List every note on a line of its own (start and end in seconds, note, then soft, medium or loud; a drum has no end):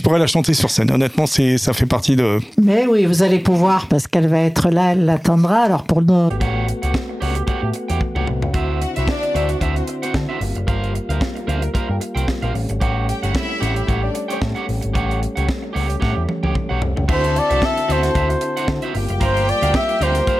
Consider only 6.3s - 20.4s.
6.30 6.38 G#1 medium
6.30 8.50 A3 medium
6.30 8.50 B3 medium
6.30 10.37 F#4 medium
6.30 muted clean electric guitar stroke soft
6.40 6.71 A1 loud
6.40 6.65 G4 medium
6.40 6.66 C#5 medium
6.40 6.67 F#5 medium
6.40 kick loud
6.40 closed hi-hat medium
6.68 muted clean electric guitar stroke soft
6.68 closed hi-hat medium
6.82 6.91 C#2 medium
6.82 6.93 G4 soft
6.82 6.94 C#5 soft
6.82 6.94 F#5 medium
6.82 closed hi-hat soft
6.94 muted clean electric guitar stroke soft
6.94 kick loud
6.94 snare loud
7.09 muted clean electric guitar stroke soft
7.20 7.41 C#2 medium
7.20 7.42 G4 medium
7.20 7.36 C#5 loud
7.20 7.35 F#5 medium
7.20 open hi-hat medium
7.35 muted clean electric guitar stroke soft
7.35 closed hi-hat medium
7.47 7.69 G4 medium
7.47 7.62 C#5 medium
7.47 7.61 F#5 medium
7.47 muted picked electric bass stroke soft
7.47 kick loud
7.47 closed hi-hat medium
7.62 7.71 A2 medium
7.62 muted clean electric guitar stroke soft
7.74 muted clean electric guitar stroke soft
7.74 closed hi-hat medium
7.88 7.98 E2 medium
7.88 8.00 G4 soft
7.88 8.00 C#5 medium
7.88 8.02 G5 medium
7.88 closed hi-hat soft
8.01 muted clean electric guitar stroke soft
8.01 kick medium
8.01 high tom soft
8.15 8.24 C#2 medium
8.15 8.26 G4 medium
8.15 8.27 C#5 medium
8.15 8.28 F#5 medium
8.15 mid tom medium
8.27 8.43 C2 medium
8.27 muted clean electric guitar stroke soft
8.27 mid tom medium
8.42 8.51 C#2 medium
8.42 muted clean electric guitar stroke soft
8.42 floor tom medium
8.53 8.84 D2 loud
8.53 10.39 D3 medium
8.53 10.39 C4 medium
8.53 10.39 E4 medium
8.53 8.79 F#4 medium
8.53 8.79 C5 medium
8.53 8.80 E5 medium
8.53 kick loud
8.53 closed hi-hat medium
8.80 8.92 F#4 medium
8.80 8.93 F#5 medium
8.80 muted clean electric guitar stroke soft
8.80 closed hi-hat medium
8.96 9.05 C2 medium
8.96 9.06 E4 medium
8.96 9.07 F#4 soft
8.96 9.07 C5 soft
8.96 9.06 E5 medium
8.96 9.08 E5 medium
8.96 closed hi-hat soft
9.07 9.58 D4 loud
9.07 9.58 D5 loud
9.07 muted clean electric guitar stroke soft
9.07 kick loud
9.07 snare loud
9.23 muted clean electric guitar stroke soft
9.23 closed hi-hat soft
9.34 9.54 D2 medium
9.34 9.56 F#4 medium
9.34 9.50 C5 medium
9.34 9.49 E5 loud
9.34 closed hi-hat medium
9.49 muted clean electric guitar stroke soft
9.49 closed hi-hat medium
9.60 9.80 D2 loud
9.60 9.82 F#4 medium
9.60 9.76 C5 medium
9.60 9.75 E5 medium
9.60 kick medium
9.60 closed hi-hat medium
9.75 9.85 C4 medium
9.75 9.85 C5 medium
9.75 muted clean electric guitar stroke soft
9.75 closed hi-hat soft
9.87 muted clean electric guitar stroke soft
9.87 closed hi-hat medium
10.02 10.12 C4 medium
10.02 10.13 F#4 soft
10.02 10.12 C5 medium
10.02 10.14 C5 medium
10.02 10.15 F#5 medium
10.02 closed hi-hat medium
10.14 10.25 D3 medium
10.14 muted clean electric guitar stroke soft
10.14 kick loud
10.14 snare loud
10.29 10.41 F#4 medium
10.29 10.40 C5 medium
10.29 10.42 E5 medium
10.41 10.52 G1 loud
10.41 17.05 G3 medium
10.41 12.53 A#3 medium
10.41 12.53 F4 medium
10.41 muted clean electric guitar stroke soft
10.41 open hi-hat medium
10.55 10.64 F#1 medium
10.55 muted clean electric guitar stroke soft
10.55 closed hi-hat soft
10.67 10.98 G1 loud
10.67 10.92 A#4 medium
10.67 10.93 C5 medium
10.67 10.93 F5 medium
10.67 kick loud
10.67 closed hi-hat medium
10.84 closed hi-hat soft
10.94 muted clean electric guitar stroke soft
10.94 closed hi-hat medium
11.09 11.18 D2 medium
11.09 11.21 A#4 soft
11.09 11.21 C5 medium
11.09 11.22 F5 medium
11.09 closed hi-hat soft
11.21 muted clean electric guitar stroke medium
11.21 kick loud
11.21 snare loud
11.35 muted clean electric guitar stroke medium
11.35 closed hi-hat soft
11.47 11.67 D2 medium
11.47 11.69 A#4 medium
11.47 11.62 C5 loud
11.47 11.61 F5 loud
11.47 closed hi-hat medium
11.62 muted clean electric guitar stroke medium
11.62 closed hi-hat medium
11.74 11.96 A#4 medium
11.74 11.89 C5 medium
11.74 11.88 F5 medium
11.74 muted picked electric bass stroke soft
11.74 kick medium
11.74 closed hi-hat medium
11.89 11.98 G2 medium
11.89 muted clean electric guitar stroke soft
12.01 muted clean electric guitar stroke soft
12.01 closed hi-hat medium
12.15 12.24 C2 medium
12.15 12.27 A#4 medium
12.15 12.27 C5 medium
12.15 12.29 G5 medium
12.15 closed hi-hat soft
12.28 muted clean electric guitar stroke soft
12.28 kick loud
12.28 snare loud
12.42 12.51 A#1 medium
12.42 12.54 A#4 medium
12.42 12.54 C5 medium
12.42 12.55 F5 medium
12.42 closed hi-hat soft
12.54 12.65 A1 medium
12.54 17.05 A3 medium
12.54 17.05 C#4 medium
12.54 muted clean electric guitar stroke soft
12.54 open hi-hat medium
12.69 12.78 G#1 medium
12.69 muted clean electric guitar stroke soft
12.69 closed hi-hat soft
12.80 13.11 A1 loud
12.80 13.06 G4 medium
12.80 13.06 C#5 medium
12.80 13.07 F#5 medium
12.80 kick loud
12.80 closed hi-hat medium
13.08 13.20 G4 medium
13.08 13.21 G5 medium
13.08 muted clean electric guitar stroke soft
13.08 closed hi-hat medium
13.23 13.32 G1 medium
13.23 13.33 F#4 medium
13.23 13.33 G4 soft
13.23 13.34 C#5 soft
13.23 13.34 F#5 medium
13.23 13.33 F#5 medium
13.23 closed hi-hat soft
13.34 13.85 E4 loud
13.34 13.85 E5 loud
13.34 muted clean electric guitar stroke soft
13.34 kick loud
13.34 snare loud
13.49 muted clean electric guitar stroke soft
13.60 13.81 A1 medium
13.60 13.82 G4 medium
13.60 13.76 C#5 medium
13.60 13.74 F#5 loud
13.60 closed hi-hat medium
13.76 muted clean electric guitar stroke medium
13.76 closed hi-hat medium
13.87 14.08 A1 medium
13.87 14.09 G4 medium
13.87 14.02 C#5 medium
13.87 14.01 F#5 medium
13.87 kick loud
13.87 closed hi-hat medium
14.03 14.12 D4 medium
14.03 14.13 D5 medium
14.03 muted clean electric guitar stroke soft
14.14 muted clean electric guitar stroke soft
14.14 closed hi-hat medium
14.28 14.40 C#4 medium
14.28 14.39 G4 medium
14.28 14.40 C#5 medium
14.28 14.41 G5 medium
14.28 closed hi-hat medium
14.40 14.53 A2 medium
14.40 muted clean electric guitar stroke medium
14.40 kick loud
14.40 snare loud
14.55 14.65 G4 medium
14.55 14.66 C#5 medium
14.55 14.67 F#5 medium
14.55 closed hi-hat soft
14.66 14.79 A1 medium
14.66 muted clean electric guitar stroke soft
14.66 open hi-hat medium
14.81 14.92 G#1 medium
14.81 muted clean electric guitar stroke soft
14.81 closed hi-hat soft
14.93 15.25 A1 loud
14.93 15.19 G4 medium
14.93 15.19 C#5 medium
14.93 15.20 F#5 loud
14.93 kick loud
14.93 closed hi-hat medium
15.11 closed hi-hat soft
15.21 muted clean electric guitar stroke soft
15.21 closed hi-hat medium
15.36 15.45 C#2 medium
15.36 15.47 G4 soft
15.36 15.47 C#5 medium
15.36 15.48 F#5 medium
15.36 closed hi-hat soft
15.48 muted clean electric guitar stroke soft
15.48 kick loud
15.48 snare loud
15.63 muted clean electric guitar stroke soft
15.73 15.95 C#2 medium
15.73 15.95 G4 medium
15.73 15.89 C#5 medium
15.73 15.87 F#5 medium
15.73 open hi-hat medium
15.88 muted clean electric guitar stroke soft
15.88 closed hi-hat medium
16.00 16.13 A2 medium
16.00 16.22 G4 medium
16.00 16.16 C#5 medium
16.00 16.14 F#5 medium
16.00 kick loud
16.00 snare soft
16.15 16.25 E2 medium
16.15 muted clean electric guitar stroke medium
16.29 muted clean electric guitar stroke soft
16.29 high tom medium
16.43 16.52 C#2 medium
16.43 16.54 G4 soft
16.43 16.55 C#5 medium
16.43 16.56 G5 medium
16.43 high tom medium
16.55 muted clean electric guitar stroke soft
16.55 kick loud
16.55 mid tom medium
16.69 16.83 B1 medium
16.69 16.81 G4 medium
16.69 16.82 C#5 medium
16.69 16.82 F#5 medium
16.82 16.93 C2 medium
16.82 muted clean electric guitar stroke soft
16.82 floor tom loud
16.97 17.06 C#2 loud
16.97 muted clean electric guitar stroke soft
16.97 floor tom medium
17.08 17.39 D2 loud
17.08 18.94 D3 medium
17.08 18.94 C4 medium
17.08 18.94 E4 medium
17.08 17.33 F#4 medium
17.08 18.94 F#4 medium
17.08 18.65 A4 loud
17.08 17.33 C5 medium
17.08 17.40 C5 loud
17.08 17.34 E5 loud
17.08 18.65 A5 loud
17.08 kick loud
17.08 crash loud
17.24 closed hi-hat medium
17.35 17.67 D5 loud
17.35 muted clean electric guitar stroke soft
17.35 closed hi-hat medium
17.49 17.59 C2 medium
17.49 17.61 F#4 soft
17.49 17.62 C5 medium
17.49 17.62 E5 medium
17.49 closed hi-hat medium
17.62 17.93 E5 loud
17.62 muted clean electric guitar stroke soft
17.62 kick loud
17.62 snare loud
17.77 muted clean electric guitar stroke soft
17.77 closed hi-hat medium
17.88 18.08 D2 medium
17.88 18.10 F#4 loud
17.88 18.03 C5 loud
17.88 18.97 C5 loud
17.88 18.02 E5 loud
17.88 closed hi-hat medium
18.03 muted clean electric guitar stroke soft
18.03 snare soft
18.03 closed hi-hat medium
18.15 18.34 D2 loud
18.15 18.36 F#4 medium
18.15 18.29 C5 medium
18.15 18.28 E5 medium
18.15 kick loud
18.15 closed hi-hat medium
18.29 muted clean electric guitar stroke soft
18.29 closed hi-hat medium
18.41 muted clean electric guitar stroke soft
18.41 closed hi-hat medium
18.57 18.68 F#4 medium
18.57 18.69 C5 medium
18.57 18.70 F#5 medium
18.57 closed hi-hat medium
18.68 18.79 D3 loud
18.68 kick loud
18.68 snare loud
18.82 18.95 F#4 medium
18.82 18.95 C5 medium
18.82 18.96 E5 loud
18.82 closed hi-hat soft
18.94 19.06 G1 medium
18.94 20.40 G3 medium
18.94 20.40 A#3 medium
18.94 20.40 F4 medium
18.94 20.40 G4 loud
18.94 20.40 G5 loud
18.94 muted clean electric guitar stroke medium
18.94 open hi-hat medium
19.08 19.18 F#1 loud
19.08 muted clean electric guitar stroke medium
19.08 closed hi-hat medium
19.20 19.51 G1 loud
19.20 19.46 A#4 medium
19.20 19.46 C5 medium
19.20 19.51 C5 loud
19.20 19.47 F5 medium
19.20 kick loud
19.20 closed hi-hat medium
19.37 closed hi-hat medium
19.48 19.78 D5 loud
19.48 muted clean electric guitar stroke soft
19.48 closed hi-hat medium
19.62 19.71 D2 loud
19.62 19.73 A#4 soft
19.62 19.74 C5 soft
19.62 19.74 F5 medium
19.62 closed hi-hat medium
19.74 20.04 E5 loud
19.74 muted clean electric guitar stroke soft
19.74 kick loud
19.74 snare loud
19.89 muted clean electric guitar stroke soft
19.89 closed hi-hat medium
20.01 20.20 D2 medium
20.01 20.22 A#4 medium
20.01 20.15 C5 medium
20.01 20.40 C5 loud
20.01 20.14 F5 medium
20.01 closed hi-hat medium
20.15 muted clean electric guitar stroke soft
20.15 snare soft
20.15 closed hi-hat medium
20.27 20.40 A#4 medium
20.27 20.40 C5 medium
20.27 20.40 F5 medium
20.27 muted picked electric bass stroke soft
20.27 kick loud
20.27 closed hi-hat medium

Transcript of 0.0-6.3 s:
pourrais la chanter sur scène honnêtement c'est ça fait partie de Mais oui, vous allez pouvoir parce qu'elle va être là, elle l'attendra. Alors pour nos